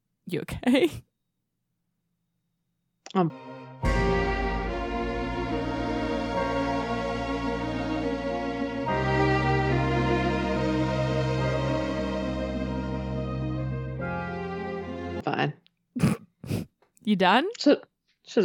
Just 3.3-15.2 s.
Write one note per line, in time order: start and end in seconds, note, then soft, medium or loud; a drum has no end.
3.30 3.58 C3 medium
3.30 3.79 A#3 soft
3.30 3.58 C4 medium
3.30 3.79 C4 soft
3.30 3.79 D#4 soft
3.30 3.58 A#4 medium
3.30 3.59 C5 medium
3.30 3.59 D#5 medium
3.82 6.31 A#1 medium
3.82 8.85 A#1 medium
3.82 5.05 A#2 medium
3.82 8.85 A#3 medium
3.82 8.85 C#4 medium
3.82 4.64 G4 medium
3.82 8.84 A#4 medium
3.82 4.15 C5 medium
3.82 9.67 C#5 medium
3.82 4.15 C#5 medium
3.82 8.84 F5 medium
3.82 4.22 A#5 medium
3.82 concert bass drum medium
3.82 crash medium
4.11 4.56 F4 soft
4.39 4.83 A#3 soft
4.67 5.11 C#4 soft
4.67 5.51 F4 medium
4.94 5.38 A#3 soft
5.21 5.50 C4 soft
5.50 5.95 A#3 medium
5.50 6.35 D#4 medium
5.78 6.23 F4 soft
6.07 6.52 A#3 medium
6.34 8.83 A#1 medium
6.34 7.58 C#4 medium
6.34 6.67 C5 medium
6.34 6.67 C#5 medium
6.34 6.74 A#5 medium
6.64 7.08 F4 medium
6.90 7.35 A#3 soft
7.19 7.63 C#4 soft
7.46 7.90 A#3 soft
7.61 8.02 D#4 medium
7.73 8.01 C4 soft
8.01 8.47 A#3 soft
8.01 8.88 C#4 medium
8.29 8.76 F4 medium
8.59 8.88 A#3 medium
8.86 11.34 C2 medium
8.86 13.75 C2 medium
8.86 13.63 D#4 medium
8.86 9.69 G4 loud
8.86 12.13 A#4 medium
8.86 9.18 C5 medium
8.86 13.79 D#5 medium
8.86 9.19 D#5 medium
8.86 9.25 A#5 medium
8.90 13.64 A#3 medium
9.15 9.59 D#4 medium
9.42 9.86 A#3 soft
9.70 10.14 C4 medium
9.70 10.54 F4 loud
9.70 13.79 C5 medium
9.97 10.42 A#3 medium
10.26 10.54 C4 soft
10.54 10.99 A#3 soft
10.54 11.39 D#4 medium
10.82 11.27 D#4 medium
11.10 11.55 A#3 soft
11.38 13.95 C2 medium
11.38 12.24 C#4 medium
11.38 11.71 C5 medium
11.38 11.71 D#5 medium
11.38 11.79 A#5 medium
11.68 12.14 D#4 soft
11.97 12.43 A#3 soft
12.26 13.57 C4 medium
12.26 12.73 C4 soft
12.26 12.67 C5 medium
12.55 13.01 A#3 soft
12.69 13.13 A#4 medium
12.86 13.14 C4 soft
13.13 13.59 A#3 soft
13.13 13.55 D#5 medium
13.42 13.88 D#4 soft
13.57 14.00 C5 soft
13.71 13.99 A#3 soft
13.99 15.20 F2 soft
13.99 15.20 F2 medium
13.99 15.20 G#3 medium
13.99 14.82 G4 medium
13.99 14.32 C5 soft
13.99 15.20 C5 medium
13.99 15.20 F5 soft
13.99 14.32 F5 medium
13.99 14.40 G#5 medium
14.29 14.74 F4 soft
14.57 15.03 G#3 soft
14.87 15.20 C4 soft
14.87 15.20 F4 medium
15.15 15.20 G#3 soft